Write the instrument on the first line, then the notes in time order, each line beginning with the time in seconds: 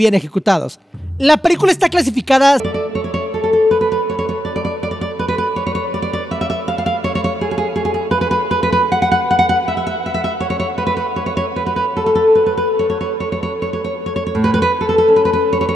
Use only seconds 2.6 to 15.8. nylon-string guitar
2.64 D5
2.74 D5
2.95 C#5
3.04 C#5
3.14 C#5
3.34 A4
3.44 A4
3.53 A4
3.71 B4
3.81 B4
3.92 B4
4.10 C#5
4.19 C#5
4.29 C#5
4.45 D5
4.56 D5
4.65 D5
4.83 D5
4.91 D5
5.01 D5
5.19 B4
5.28 B4
5.38 B4
5.56 C#5
5.67 C#5
5.75 C#5
5.94 D5
6.02 D5
6.13 D5
6.31 E5
6.41 E5
6.50 E5
6.68 F5
6.78 F5
6.86 F5
7.04 C#5
7.15 C#5
7.24 C#5
7.41 G#4
7.51 G#4
7.58 G#4
7.76 G#4
7.85 G#4
7.94 G#4
8.11 B4
8.21 B4
8.31 B4
8.51 B4
8.63 B4
8.72 B4
8.92 F#5
9.02 F#5
9.12 F#5
9.31 F#5
9.39 F#5
9.49 F#5
9.68 E5
9.77 E5
9.87 E5
10.06 E5
10.14 E5
10.24 E5
10.40 C#5
10.50 C#5
10.60 C#5
10.78 B4
10.87 B4
10.97 B4
11.16 C#5
11.26 C#5
11.37 C#5
11.56 B4
11.66 B4
11.76 B4
11.97 A4
12.06 A4
12.15 A4
12.35 B4
12.46 B4
12.57 B4
12.79 C#5
12.90 C#5
13.01 C#5
13.20 C#5
13.32 C#5
13.43 C#5
13.62 C#5
13.73 C#5
13.84 C#5
14.06 C#5
14.16 C#5
14.27 C#5
14.35 A2
14.44 B4
14.54 B4
14.62 B4
14.81 A4
14.89 A4
14.98 A4
15.08 C#4
15.16 B4
15.25 B4
15.33 B4
15.53 C#5
15.61 C#5
15.69 C#5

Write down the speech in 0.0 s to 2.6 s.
bien ejecutados. La película está clasificada